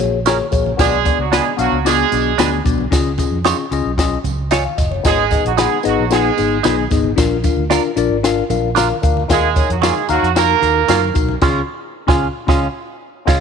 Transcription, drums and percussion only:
0.00 closed hi-hat medium
0.00 tambourine soft
0.00 muted conga soft
0.00 low conga medium
0.26 snare loud
0.26 closed hi-hat medium
0.26 tambourine loud
0.26 high conga medium
0.52 kick medium
0.52 closed hi-hat medium
0.52 tambourine soft
0.66 high conga medium
0.79 kick loud
0.79 snare loud
0.79 closed hi-hat medium
0.79 tambourine medium
0.79 muted conga medium
1.05 kick medium
1.05 closed hi-hat medium
1.05 tambourine medium
1.05 muted conga medium
1.33 snare loud
1.33 closed hi-hat loud
1.33 tambourine medium
1.33 high conga medium
1.58 closed hi-hat medium
1.58 tambourine medium
1.86 snare medium
1.86 closed hi-hat medium
1.86 tambourine medium
2.12 closed hi-hat medium
2.12 tambourine soft
2.12 muted conga soft
2.38 snare loud
2.38 closed hi-hat medium
2.38 tambourine loud
2.38 high conga medium
2.65 kick medium
2.65 closed hi-hat medium
2.65 tambourine soft
2.78 high conga medium
2.92 kick loud
2.92 snare loud
2.92 closed hi-hat medium
2.92 tambourine medium
2.92 muted conga soft
3.18 kick medium
3.18 closed hi-hat medium
3.18 tambourine medium
3.18 muted conga medium
3.44 snare loud
3.44 closed hi-hat loud
3.44 tambourine loud
3.44 high conga medium
3.72 closed hi-hat medium
3.72 tambourine medium
3.98 kick medium
3.98 snare loud
3.98 closed hi-hat medium
3.98 tambourine medium
4.24 closed hi-hat medium
4.24 tambourine soft
4.24 muted conga soft
4.24 low conga medium
4.51 snare loud
4.51 closed hi-hat medium
4.51 tambourine loud
4.51 high conga medium
4.78 kick medium
4.78 snare soft
4.78 closed hi-hat medium
4.78 tambourine soft
4.92 high conga medium
5.05 kick loud
5.05 snare medium
5.05 closed hi-hat medium
5.05 tambourine medium
5.05 muted conga soft
5.31 kick medium
5.31 closed hi-hat medium
5.31 tambourine medium
5.31 muted conga medium
5.46 closed hi-hat medium
5.58 snare loud
5.58 closed hi-hat loud
5.58 tambourine medium
5.58 high conga medium
5.83 closed hi-hat medium
5.83 tambourine medium
6.11 snare loud
6.11 closed hi-hat medium
6.11 tambourine medium
6.11 muted conga soft
6.38 closed hi-hat medium
6.38 tambourine soft
6.38 muted conga soft
6.64 snare loud
6.64 closed hi-hat medium
6.64 tambourine loud
6.64 high conga medium
6.91 kick loud
6.91 snare soft
6.91 closed hi-hat medium
6.91 tambourine soft
7.04 high conga medium
7.18 kick loud
7.18 snare loud
7.18 closed hi-hat medium
7.18 tambourine medium
7.18 muted conga soft
7.44 kick medium
7.44 closed hi-hat medium
7.44 tambourine medium
7.44 muted conga medium
7.70 snare loud
7.70 closed hi-hat loud
7.70 tambourine medium
7.70 high conga medium
7.97 closed hi-hat medium
7.97 tambourine medium
8.24 snare loud
8.24 closed hi-hat medium
8.24 tambourine loud
8.50 closed hi-hat medium
8.50 tambourine medium
8.50 muted conga soft
8.50 low conga medium
8.76 snare loud
8.76 closed hi-hat medium
8.76 tambourine loud
8.76 high conga medium
9.03 kick medium
9.03 closed hi-hat medium
9.03 tambourine soft
9.17 high conga medium
9.29 kick loud
9.29 snare loud
9.29 closed hi-hat medium
9.29 tambourine medium
9.29 muted conga medium
9.56 kick medium
9.56 closed hi-hat medium
9.56 tambourine medium
9.56 muted conga medium
9.70 closed hi-hat medium
9.82 snare loud
9.82 closed hi-hat loud
9.82 tambourine medium
9.82 high conga medium
10.09 closed hi-hat medium
10.09 tambourine medium
10.24 closed hi-hat medium
10.36 snare loud
10.36 closed hi-hat medium
10.36 tambourine medium
10.36 muted conga soft
10.62 closed hi-hat medium
10.62 tambourine medium
10.62 muted conga soft
10.88 snare loud
10.88 closed hi-hat medium
10.88 tambourine loud
10.88 high conga medium
11.15 kick medium
11.15 closed hi-hat medium
11.15 tambourine soft
11.29 high conga medium
11.41 kick loud
11.41 snare loud
11.41 crash medium
12.08 kick loud
12.08 snare loud
12.48 kick loud
12.48 snare loud
13.28 kick loud
13.28 snare loud
13.28 crash medium

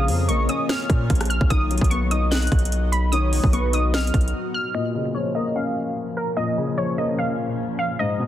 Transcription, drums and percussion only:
0.08 open hi-hat medium
0.29 closed hi-hat medium
0.49 closed hi-hat medium
0.69 snare loud
0.69 closed hi-hat medium
0.90 kick loud
0.90 closed hi-hat medium
1.10 kick loud
1.10 closed hi-hat medium
1.15 closed hi-hat medium
1.21 cross-stick loud
1.21 closed hi-hat medium
1.25 closed hi-hat medium
1.30 closed hi-hat medium
1.41 kick loud
1.50 kick loud
1.50 closed hi-hat medium
1.71 closed hi-hat medium
1.71 open hi-hat medium
1.78 kick medium
1.78 closed hi-hat medium
1.84 closed hi-hat medium
1.91 closed hi-hat medium
2.11 closed hi-hat medium
2.32 snare loud
2.32 closed hi-hat soft
2.37 closed hi-hat soft
2.42 closed hi-hat medium
2.47 closed hi-hat medium
2.52 kick medium
2.52 closed hi-hat soft
2.59 closed hi-hat medium
2.65 closed hi-hat medium
2.72 closed hi-hat medium
2.93 closed hi-hat medium
3.13 closed hi-hat medium
3.33 open hi-hat medium
3.44 kick medium
3.53 closed hi-hat medium
3.73 closed hi-hat medium
3.94 snare loud
3.94 closed hi-hat soft
4.00 closed hi-hat medium
4.07 closed hi-hat medium
4.14 kick loud
4.14 closed hi-hat medium
4.21 closed hi-hat medium
4.28 closed hi-hat medium

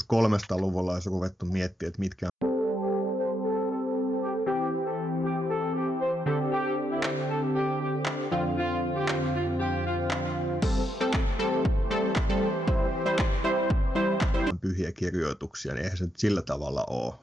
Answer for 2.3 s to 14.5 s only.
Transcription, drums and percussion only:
7.03 clap loud
8.06 clap loud
9.08 clap loud
10.11 clap loud
10.62 kick loud
10.62 crash medium
11.14 kick loud
11.14 clap loud
11.65 kick loud
12.16 kick loud
12.16 clap loud
12.68 kick loud
13.19 kick loud
13.19 clap loud
13.70 kick loud
14.21 kick loud
14.21 clap loud

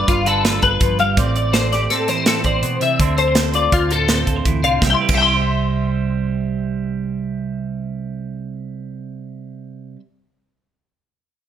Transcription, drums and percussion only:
0.08 kick loud
0.08 closed hi-hat medium
0.26 closed hi-hat medium
0.45 snare loud
0.45 closed hi-hat medium
0.62 kick medium
0.62 closed hi-hat medium
0.81 kick loud
0.81 closed hi-hat medium
0.99 closed hi-hat medium
1.17 kick loud
1.17 closed hi-hat medium
1.36 closed hi-hat medium
1.54 snare loud
1.54 closed hi-hat medium
1.73 snare soft
1.73 closed hi-hat soft
1.90 snare soft
1.90 closed hi-hat medium
2.08 snare soft
2.08 closed hi-hat medium
2.26 snare loud
2.26 closed hi-hat medium
2.44 kick medium
2.44 closed hi-hat medium
2.63 closed hi-hat medium
2.81 closed hi-hat medium
3.00 kick loud
3.00 closed hi-hat medium
3.18 closed hi-hat medium
3.35 snare loud
3.35 closed hi-hat medium
3.54 closed hi-hat medium
3.72 kick loud
3.72 closed hi-hat medium
3.91 closed hi-hat medium
4.08 snare loud
4.08 closed hi-hat medium
4.27 kick medium
4.27 closed hi-hat medium
4.45 kick medium
4.45 closed hi-hat medium
4.64 closed hi-hat medium
4.82 kick loud
4.82 snare medium
5.08 kick loud
5.08 crash medium

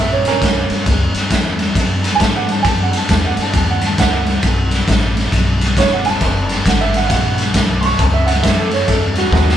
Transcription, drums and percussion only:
0.25 snare soft
0.25 ride medium
0.42 kick medium
0.42 snare loud
0.42 ride medium
0.70 snare soft
0.70 ride medium
0.86 kick medium
0.86 snare soft
0.86 ride medium
1.15 snare soft
1.15 ride medium
1.31 kick medium
1.31 snare loud
1.31 ride medium
1.59 snare soft
1.59 ride medium
1.75 kick medium
1.75 snare soft
1.75 ride medium
2.04 snare soft
2.04 ride medium
2.20 kick medium
2.20 snare loud
2.20 ride medium
2.49 snare soft
2.49 ride medium
2.65 kick medium
2.65 snare soft
2.65 ride medium
2.93 snare soft
2.93 ride medium
3.09 kick medium
3.09 snare loud
3.09 ride medium
3.37 snare soft
3.37 ride medium
3.54 kick medium
3.54 snare soft
3.54 ride medium
3.81 snare soft
3.81 ride medium
3.98 kick medium
3.98 snare loud
3.98 ride medium
4.26 snare soft
4.26 ride medium
4.43 kick medium
4.43 snare soft
4.43 ride medium
4.71 snare soft
4.71 ride medium
4.88 kick medium
4.88 snare loud
4.88 ride medium
5.17 snare soft
5.17 ride medium
5.32 kick medium
5.32 snare soft
5.32 ride medium
5.61 snare soft
5.61 ride medium
5.77 kick medium
5.77 snare loud
5.77 ride medium
6.05 snare soft
6.05 ride medium
6.21 kick medium
6.21 snare soft
6.21 ride medium
6.49 snare soft
6.49 ride medium
6.66 kick medium
6.66 snare loud
6.66 ride medium
6.94 snare soft
6.94 ride medium
7.10 kick medium
7.10 snare soft
7.10 ride medium
7.38 snare soft
7.38 ride medium
7.54 kick medium
7.54 snare loud
7.54 ride medium
7.83 snare soft
7.83 ride medium
7.99 kick medium
7.99 snare soft
7.99 ride medium
8.28 snare soft
8.28 ride medium
8.44 kick medium
8.44 snare loud
8.44 ride medium
8.71 snare soft
8.71 ride medium
8.88 kick medium
8.88 snare soft
8.88 ride medium
9.15 snare soft
9.15 ride medium
9.33 kick medium
9.33 snare medium
9.49 snare medium

